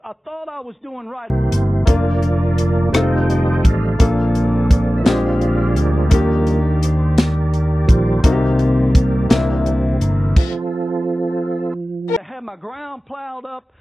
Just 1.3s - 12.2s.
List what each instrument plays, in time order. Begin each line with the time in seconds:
Already playing: fingered electric bass C2, grand piano C3 C4 E4 G4 A#4, pipe organ E3 G3 A#3 C4, tonewheel organ E4 G4 C5
1.52 fingered electric bass G1, closed hi-hat
1.86 pipe organ D3 F3 D4, tonewheel organ F3 A#3 D4 F4 A#4 D5, grand piano A#3 D4 F4 A#4, kick, closed hi-hat
2.23 closed hi-hat
2.58 closed hi-hat
2.92 fingered electric bass F1, pipe organ D#3 C4 A4, tonewheel organ G3 A3 D#4 C5 D#5 G5, grand piano C4 D#4 F4 A4, cross-stick, closed hi-hat
3.30 closed hi-hat
3.64 fingered electric bass A1, tonewheel organ A4 D5 F5, kick, closed hi-hat
3.99 fingered electric bass A#1, grand piano A#2 A#3 D4 F4 A4, pipe organ D3 A#3, tonewheel organ A#3 C4 D4, kick, closed hi-hat
4.35 closed hi-hat
4.71 tonewheel organ D5, kick, closed hi-hat
4.98 tonewheel organ E5
5.03 fingered electric bass A#1, grand piano A#2 G#3 C4, tonewheel organ F3 G#3 C4 D4 F4 D5 F5, pipe organ G#3 C4 G4, snare, closed hi-hat
5.08 grand piano D4 G4
5.41 closed hi-hat
5.76 fingered electric bass D2, tonewheel organ G4 A#4 D5, closed hi-hat
6.10 fingered electric bass D#2, grand piano D#3 A#3 D4 D#4, pipe organ D#3 A#3 D5, tonewheel organ F3 G3 A#3, kick, closed hi-hat
6.14 grand piano G4
6.47 closed hi-hat
6.83 tonewheel organ C5, closed hi-hat
7.18 tonewheel organ G4 A#4 D5, snare, closed hi-hat
7.54 closed hi-hat
7.87 fingered electric bass A#1, tonewheel organ D#3 F3 G3 G4 C5 D5, kick, closed hi-hat
8.23 fingered electric bass C2, tonewheel organ C3 A#3 D5, grand piano C3 A#3 C4 D#4 F#4, pipe organ D#3 G3 C4, kick, closed hi-hat
8.32 grand piano G4
8.59 closed hi-hat
8.95 tonewheel organ C4 G4 A#4, kick, closed hi-hat
9.28 fingered electric bass C2, grand piano C3 A#3 C4 D4 E4, pipe organ D3 E3 A#3, tonewheel organ E3 A#3, snare, closed hi-hat
9.32 tonewheel organ D4
9.66 closed hi-hat
10.00 fingered electric bass G1, tonewheel organ A#4, closed hi-hat
10.36 tonewheel organ F3 C4 F4 A4, kick, crash
12.13 string section A#4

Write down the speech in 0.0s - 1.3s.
I thought I was doing right.